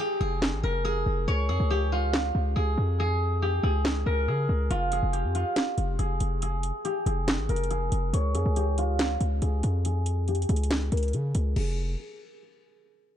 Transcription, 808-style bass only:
0.21 0.54 F1 loud
0.53 0.63 G#1 loud
0.64 1.05 F1 loud
1.06 1.27 F1 loud
1.28 1.51 C#2 loud
1.49 1.59 F2 loud
1.60 2.32 C#2 loud
2.35 2.55 C#2 loud
2.56 2.77 C#2 loud
2.78 3.60 F2 loud
3.63 4.05 C#2 loud
4.06 4.29 C#2 loud
4.28 4.48 C#3 loud
4.49 4.70 C#2 loud
4.71 5.01 F1 loud
5.03 5.26 F1 loud
5.24 5.45 F2 loud
5.78 5.98 F1 loud
5.99 6.20 F1 loud
6.21 6.72 F1 loud
7.06 7.40 F1 loud
7.38 7.49 G#1 loud
7.49 7.90 F1 loud
7.92 8.13 F1 loud
8.13 8.36 C#2 loud
8.35 8.45 F2 loud
8.46 9.18 C#2 loud
9.21 9.41 C#2 loud
9.42 9.63 C#2 loud
9.63 10.46 F2 loud
10.49 10.90 C#2 loud
10.92 11.15 C#2 loud
11.13 11.34 C#3 loud
11.35 11.55 C#2 loud
11.56 11.96 F1 loud

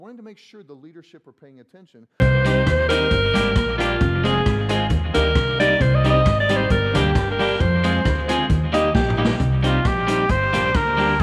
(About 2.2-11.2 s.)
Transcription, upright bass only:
2.22 2.60 C2 loud
2.67 3.05 D#2 medium
3.12 3.32 G1 loud
3.36 3.54 G#1 medium
3.56 3.94 A#1 medium
4.01 4.39 F1 loud
4.46 4.92 G#1 loud
4.91 5.11 D#2 loud
5.16 5.33 D2 loud
5.36 5.74 C2 medium
5.81 6.19 C2 loud
6.26 6.64 G#1 loud
6.71 6.96 G1 loud
6.95 7.12 D2 loud
7.16 7.54 G1 loud
7.61 7.99 F2 loud
8.06 8.44 D2 loud
8.50 8.88 D#2 loud
8.95 9.33 A#1 loud
9.40 9.78 C2 loud
9.85 10.23 A#1 medium
10.30 10.50 G1 loud
10.54 10.72 A#1 medium
10.75 11.22 D2 loud

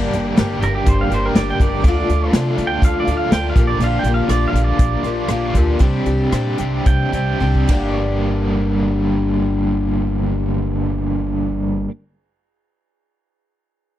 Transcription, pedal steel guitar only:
0.64 0.74 A#4 medium
0.75 0.86 G4 medium
0.88 0.99 C5 medium
1.01 1.12 F5 medium
1.14 1.24 C5 medium
1.26 1.36 A#4 medium
1.36 1.47 D5 medium
1.50 1.61 G5 medium
1.62 1.84 D5 medium
1.88 2.33 D5 medium
2.67 2.82 G5 loud
2.85 2.99 F5 medium
3.00 3.15 D5 medium
3.17 3.32 F5 medium
3.33 3.48 G5 medium
3.50 3.64 F5 medium
3.67 3.81 D5 medium
3.84 3.98 F5 medium
3.99 4.14 G5 medium
4.14 4.29 F5 medium
4.30 4.45 D5 medium
4.48 4.62 F5 medium
4.64 5.61 D5 medium
6.87 7.12 G5 medium
7.14 7.95 G5 medium

